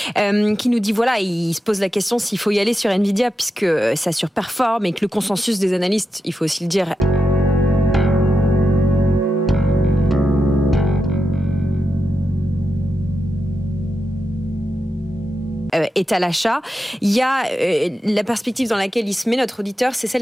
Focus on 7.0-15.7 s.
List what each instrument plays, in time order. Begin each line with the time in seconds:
Already playing: ambient pad E3 A3 F#4 C#5
7.01 fingered electric bass F#1
7.94 fingered electric bass F#1
9.49 fingered electric bass F#1
10.11 fingered electric bass C#2
10.73 fingered electric bass F#1
11.04 fingered electric bass F#1